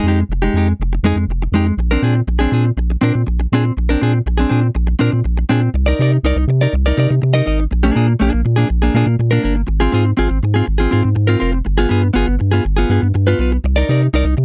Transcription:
0.03 F2 G#3
0.08 D#4 G4
0.20 muted clean electric guitar stroke
0.29 F1, muted clean electric guitar stroke
0.42 G#3 D#4 G4
0.54 F2 G#3 D#4
0.58 G4
0.69 muted clean electric guitar stroke
0.80 F1, muted clean electric guitar stroke
0.93 muted clean electric guitar stroke
1.03 F2 G#3 D#4 G#4
1.16 F2, muted clean electric guitar stroke
1.28 F1, muted clean electric guitar stroke
1.42 muted clean electric guitar stroke
1.52 F2 G#3 D#4 G4
1.67 muted clean electric guitar stroke
1.77 A#1, muted clean electric guitar stroke
1.91 C4 D4 A#4
2.02 A#2 C4 D4 G#4
2.15 muted clean electric guitar stroke
2.27 A#1, muted clean electric guitar stroke
2.39 C4 D4 G#4
2.51 A#2 C4 D4 G#4
2.65 muted clean electric guitar stroke
2.77 A#1, muted clean electric guitar stroke
2.90 muted clean electric guitar stroke
3.01 A#2 C4 D4 A#4
3.14 A#2, muted clean electric guitar stroke
3.27 A#1, muted clean electric guitar stroke
3.40 muted clean electric guitar stroke
3.52 A#2 C4 D4 G#4
3.65 muted clean electric guitar stroke
3.77 A#1, muted clean electric guitar stroke
3.89 C4 D4 A#4
4.01 A#2 C4 D4 G#4
4.14 muted clean electric guitar stroke
4.26 A#1, muted clean electric guitar stroke
4.38 C4 D4 G#4
4.49 A#2 C4 D4 G#4
4.61 muted clean electric guitar stroke
4.75 A#1, muted clean electric guitar stroke
4.87 muted clean electric guitar stroke
4.99 A#2 C4 D4 A#4
5.12 A#2, muted clean electric guitar stroke
5.24 A#1, muted clean electric guitar stroke
5.38 muted clean electric guitar stroke
5.49 A#2 C4 D4 G#4
5.61 muted clean electric guitar stroke
5.74 C2, muted clean electric guitar stroke
5.86 D#4 A#4 D5
5.99 C3 D#4 A#4 D5
6.12 muted clean electric guitar stroke
6.23 C2 D#4 A#4 D5
6.36 C2, muted clean electric guitar stroke
6.48 C3, muted clean electric guitar stroke
6.61 D#4 A#4 D5
6.73 C2, muted clean electric guitar stroke
6.86 D#4 A#4 D5
6.97 C3 D#4 A#4 D5
7.10 C3, muted clean electric guitar stroke
7.22 C3, muted clean electric guitar stroke
7.34 D#4 A#4 D#5
7.46 G#1 D#4 A#4 D#5
7.60 muted clean electric guitar stroke
7.71 A#1, muted clean electric guitar stroke
7.83 A#3 D4 G#4
7.95 A#2 A#3 D4 G#4
8.08 muted clean electric guitar stroke
8.20 A#1 A#3 D4 G#4
8.33 A#1, muted clean electric guitar stroke
8.45 A#2, muted clean electric guitar stroke
8.56 A#3 D4 G#4
8.68 A#1, muted clean electric guitar stroke
8.82 A#3 D4 G#4
8.94 A#2 A#3 D4 G#4
9.07 A#2, muted clean electric guitar stroke
9.19 A#2, muted clean electric guitar stroke
9.31 A#3 D4 A#4
9.43 G1 A#3 D4 A#4
9.55 muted clean electric guitar stroke
9.67 G#1, muted clean electric guitar stroke
9.80 C4 F4 G#4
9.92 G#2 C4 F4 G#4
10.05 muted clean electric guitar stroke
10.17 G#1 C4 F4 G#4
10.29 G#1, muted clean electric guitar stroke
10.43 G#2, muted clean electric guitar stroke
10.54 C4 F4 G#4
10.66 G#1, muted clean electric guitar stroke
10.78 C4 F4 G#4
10.91 G#2 C4 F4 G#4
11.03 G#2, muted clean electric guitar stroke
11.15 G#2, muted clean electric guitar stroke
11.27 C4 F4 A#4
11.39 F1 C4 F4 A#4
11.52 muted clean electric guitar stroke
11.65 G1, muted clean electric guitar stroke
11.78 B3 F4 G#4
11.89 G2 B3 F4 G#4
12.03 muted clean electric guitar stroke
12.13 G1 B3 F4 G#4
12.27 G1, muted clean electric guitar stroke
12.39 G2, muted clean electric guitar stroke
12.51 B3 F4 G#4
12.65 G1, muted clean electric guitar stroke
12.77 B3 F4 G#4
12.89 G2 B3 F4 G#4
13.02 G2, muted clean electric guitar stroke
13.14 G2, muted clean electric guitar stroke
13.27 B3 F4 B4
13.39 B1 B3 F4 B4
13.52 muted clean electric guitar stroke
13.64 C2, muted clean electric guitar stroke
13.76 D#4 A#4 D5
13.89 C3 D#4 A#4 D5
14.03 muted clean electric guitar stroke
14.13 C2 D#4 A#4 D5
14.25 C2, muted clean electric guitar stroke
14.37 C3, muted clean electric guitar stroke

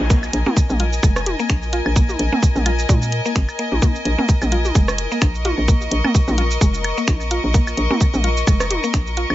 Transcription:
Already playing: A#4 D#5 G#5
0.00 A#1
0.10 A#3, kick, shaker
0.23 claves, shaker
0.33 A#1, closed hi-hat
0.46 A#3, mid tom, high tom
0.57 kick, shaker
0.70 A#1, mid tom, shaker
0.80 F4, closed hi-hat
0.93 shaker
1.03 F1 G#3, kick, claves, shaker
1.16 cross-stick, shaker
1.26 closed hi-hat, high tom
1.39 A#3, shaker
1.50 A#1, finger snap, kick, shaker
1.63 shaker
1.73 F4, closed hi-hat
1.86 A#1, claves
1.96 A#3, kick, shaker
2.09 high tom, shaker
2.19 A#1, closed hi-hat
2.32 A#3, mid tom
2.43 kick, shaker
2.55 A#1, mid tom, shaker
2.66 F4, closed hi-hat, claves
2.79 shaker
2.89 A#2 G#3, kick, high tom, shaker
3.02 shaker
3.12 closed hi-hat
3.25 A#3, shaker
3.36 G#1, finger snap, kick, shaker
3.49 claves, shaker
3.59 A#3, closed hi-hat
3.72 A#1, high tom
3.82 A#3, kick, high tom, shaker
3.95 shaker
4.05 A#1, closed hi-hat
4.18 A#3, mid tom
4.29 kick, shaker
4.42 A#1, mid tom, claves, shaker
4.52 F4, closed hi-hat
4.65 high tom, shaker
4.75 F1 G#3, kick, shaker
4.88 cross-stick, shaker
4.98 closed hi-hat
5.11 A#3, shaker
5.22 A#1, finger snap, kick, claves, shaker
5.35 C#6, shaker
5.45 F4, closed hi-hat, high tom
5.58 A#1
5.68 A#3, kick, shaker
5.81 shaker
5.91 A#1, closed hi-hat
6.04 A#3, mid tom, claves
6.15 kick, shaker
6.28 A#1, mid tom, high tom, shaker
6.38 F4, closed hi-hat
6.51 shaker
6.61 F1 G#3, kick, shaker
6.74 shaker
6.84 closed hi-hat, claves
6.97 A#3, shaker
7.08 A#1, finger snap, kick, high tom, shaker
7.21 shaker
7.31 F4, closed hi-hat
7.44 A#1
7.54 A#3, kick, shaker
7.67 claves, shaker
7.77 A#1, closed hi-hat
7.91 A#3, mid tom, high tom
8.01 kick, shaker
8.14 A#1, mid tom, shaker
8.24 F4, closed hi-hat
8.37 shaker
8.47 F1 G#3, kick, claves, shaker
8.60 cross-stick, shaker
8.71 closed hi-hat, high tom
8.84 A#3, shaker
8.94 A#1, finger snap, kick, shaker
9.07 shaker
9.17 F4, closed hi-hat
9.30 A#1, claves

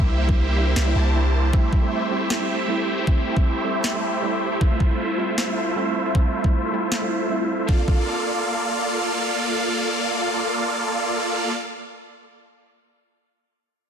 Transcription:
0.00 C2 G3 A#3 D4 E4 G4 C5 E5
0.28 G3 A#3 D4 E4, kick
0.56 G3 A#3 D4 E4
0.76 C2 A#3 E4 G4 C5 E5, snare
0.85 G3 A#3 D4 E4
0.96 C2 A#3 E4 G4 C5 A5
1.14 G3 A#3 D4 E4
1.52 G3 A3 C4 E4 G4 C5 E5, kick
1.73 kick
1.82 G3 A3 C4 E4
2.10 G3 A3 C4 E4
2.30 A3 E4 G4 C5 E5, snare
2.39 G3 A3 C4 E4
2.67 G3 A3 C4 E4
2.98 A3 E4 G4 C5 E5
3.06 G3 A3 C4 E4 G4, kick
3.35 G3 A3 C4 E4, kick
3.64 G3 A3 C4 E4
3.84 A3 E4 G4 C5 E5, snare
3.93 G3 A3 C4 E4
4.22 G3 A3 C4 E4
4.52 A3 E4 G4 C5 E5
4.60 G3 A3 C4 E4 F4 C5 E5, kick
4.80 kick
4.89 G3 A3 C4 E4
5.17 G3 A3 C4 E4
5.38 A3 E4 F4 C5 E5, snare
5.47 G3 A3 C4 E4
5.75 G3 A3 C4 E4
6.06 A3 E4 F4 C5 E5
6.14 G3 A3 C4 E4 F4 C5 E5, kick
6.43 G3 A3 C4 E4, kick
6.72 G3 A3 C4 E4
6.92 A3 E4 F4 C5 E5, snare
7.01 G3 A3 C4 E4
7.29 G3 A3 C4 E4
7.59 A3 E4 F4 C5 E5
7.66 A#3 C4 D4 F4 A4 D5 F5, kick
7.72 F4
7.85 A#3 C4 D4 F4 A4 D5 F5, kick
7.91 F4

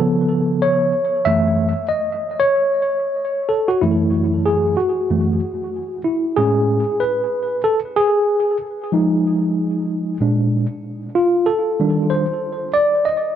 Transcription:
Already playing: A4
0.00 C#3 F3 B3
0.62 C#5
1.25 F#2 E3 A3 E5
1.89 D#5
2.40 C#5
3.49 A4
3.68 F#4
3.81 F#2 E3 A3 E4
4.46 G#4
4.77 F#4
5.10 F#2 E3 A3
6.04 E4
6.36 A2 G#3 C#4 G#4
7.00 B4
7.64 A4
7.96 G#4
8.92 F3 G#3 D#4
10.21 A#2 G#3 D4
11.15 F4
11.46 A4
11.80 D#3 G3 D4
12.10 C5
12.74 D5
13.05 D#5

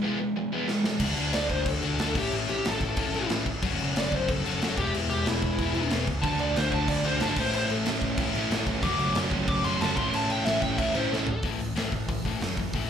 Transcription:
0.04 E3 G#3 B3
0.20 E3 G#3
0.36 E3 G#3
0.53 E3 G#3 B3
0.68 E3 G#3, snare
0.84 E3 G#3, snare
1.00 D2 D3 A3 D4, kick, crash
1.04 F#4
1.17 D2, crash
1.33 D2 D5, snare, crash
1.49 D2 C5, kick, crash
1.66 D2 A4, kick, crash
1.82 D2 A3 D4 F#4, crash
1.86 D3
1.99 D2 D3 A3 D4, snare, crash
2.03 F#4
2.15 A1 A2 E3 A3 C#4 E4 G4, kick, crash
2.32 A1, crash
2.49 A1 G4, crash
2.65 A1, snare, crash
2.69 A4
2.80 A1, kick, crash
2.97 A1 A2 E3 A3, kick, crash
3.01 C#4 E4
3.14 A1 E3 A3 C#4 E4, crash
3.18 A2
3.29 A1, snare, crash
3.46 A1, kick, crash
3.62 F#1 F#3 A3 C#4, kick, crash
3.67 F#4
3.79 F#1, crash
3.96 F#1 D5, snare, crash
4.11 F#1 C5, kick, crash
4.28 F#1 A4, kick, crash
4.45 F#1 A3 C#4 F#4, crash
4.50 F#3
4.62 F#1 F#3 A3 C#4 F#4, snare, crash
4.77 E1 E3 G#3 B3 G4, kick, crash
4.82 E4
4.94 E1, crash
5.10 E1 G4, crash
5.26 E1 E4, snare, crash
5.42 E1, kick, crash
5.58 E1 E3 G#3 B3, kick, crash
5.62 E4
5.75 E1 E3 G#3 B3 E4, crash
5.90 E1, snare, crash
6.07 C#2, kick, crash
6.22 D2 D3 A3 D4 A5, kick, crash
6.27 F#4
6.39 D2 D5, crash
6.56 D2 C5, snare, crash
6.71 D2 A3 D4 F#4 A5, kick, crash
6.75 D3
6.88 D2 D5, kick, crash
7.04 D2 A3 D4 F#4 C5, crash
7.08 D3
7.20 G#1 D3 A3 A5, snare, crash
7.24 D4 F#4
7.36 A1 A2 E3 A3 C#4 C5, kick, crash
7.41 E4
7.53 A1 C5, crash
7.70 A1 A4, crash
7.85 A1 A2 E3 A3 C#4, snare, crash
7.89 E4
8.02 A1, kick, crash
8.18 A1 A2 E3 A3, kick, crash
8.22 C#4 E4
8.35 A1 A2 E3 A3 C#4 E4, crash
8.51 A1, snare, crash
8.67 A1, kick, crash
8.83 F#1 F#3 A3 C#4 D6, kick, crash
8.87 F#4
8.98 F#1, crash
9.15 F#1, snare, crash
9.31 F#1 A3 C#4 F#4, kick, crash
9.36 F#3
9.48 F#1 D6, kick, crash
9.64 F#1 A3 C#4 F#4 C6, crash
9.68 F#3
9.81 F#1 F#3 A3 C#4 A5, snare, crash
9.85 F#4
9.96 A1 A2 E3 A3 C#4 C6, kick, crash
10.00 E4
10.14 A1 A5, crash
10.29 A1 G5, crash
10.45 A1 A2 E3 A3 C#4 E5, snare, crash
10.50 E4
10.62 A1 G5, kick, crash
10.78 A1 A2 E3 A3 C#4 E5, kick, crash
10.83 E4
10.94 A1 E3 A3 C#4 E4 C5, crash
10.99 A2
11.12 A1 A4, snare
11.27 A1, floor tom
11.31 A4
11.43 A1 A2 E3 A3, kick, open hi-hat
11.60 A1 A2 E3, open hi-hat
11.75 A1 A2 E3 A3, snare, open hi-hat
11.92 A1 A2 E3, kick, open hi-hat
12.08 A1 A2 E3, kick, open hi-hat
12.25 A2 E3 A3, kick, open hi-hat
12.41 F#2 A2 E3, snare, open hi-hat
12.57 A2 E3, kick, open hi-hat
12.73 A1 A2 E3 A3, kick, open hi-hat

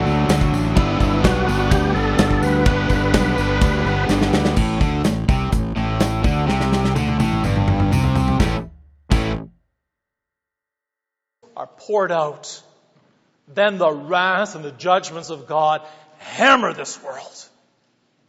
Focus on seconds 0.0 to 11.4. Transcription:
Already playing: D3 D4 F#4 A4
0.04 D2 F#3 A3 D4, tambourine
0.28 D2 D3 F#3 A3 D4, snare, ride bell, tambourine
0.41 kick
0.52 A1, tambourine
0.75 G1 G2 D3 G3 B3 D4 E4 B4, kick, ride bell, tambourine
1.00 G1 E4, kick, tambourine
1.23 B1 D3 G3 B3 D4 F#4, kick, snare, ride bell, tambourine
1.46 G1 G3 B3 D4 B4, tambourine
1.71 D2 G4, kick, ride bell, tambourine
1.93 G1 G3 B3 D4 A4, tambourine
2.18 G1 G2 D3 G3 B3 D4, snare, ride bell, tambourine
2.31 kick
2.42 D2 B4, tambourine
2.65 G1 G2 D3 G3 B3 D4 B4, kick, ride bell, tambourine
2.89 G1, kick, tambourine
3.13 B1 D3 G3 B3 D4, kick, snare, ride bell, tambourine
3.36 G1 G3 B3 D4 B4, tambourine
3.61 D2, kick, ride bell, tambourine
3.85 G1 G3 B3 D4, tambourine
4.09 G1 G2 D3 G3 B3 D4, snare, tambourine
4.21 snare
4.33 D2, snare, tambourine
4.45 snare
4.56 A1 A2, kick, crash
4.80 D2 D3, kick, tambourine
5.04 A1 A2, snare, closed hi-hat, tambourine
5.28 C2 C3, kick, tambourine
5.52 A1 A2, kick, closed hi-hat, tambourine
5.76 A1 A2, tambourine
6.00 snare, closed hi-hat, tambourine
6.24 D2 D3, kick, tambourine
6.47 C2 C3, snare
6.60 snare
6.72 snare, tambourine
6.84 snare
6.95 D2 D3, high tom, tambourine
7.08 high tom
7.19 A1 A2, high tom, tambourine
7.32 mid tom
7.43 G1 G2, mid tom, tambourine
7.56 mid tom
7.68 mid tom
7.80 mid tom
7.91 C2 C3, mid tom, tambourine
8.04 floor tom
8.15 floor tom, tambourine
8.28 floor tom
8.39 A1 A2 E3 A3 C#4 E4, kick, snare, tambourine
9.10 A1 A2 E3 A3 C#4 E4, kick, crash, tambourine

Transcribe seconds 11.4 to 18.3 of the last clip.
are poured out, then the wrath and the judgments of God hammer this world.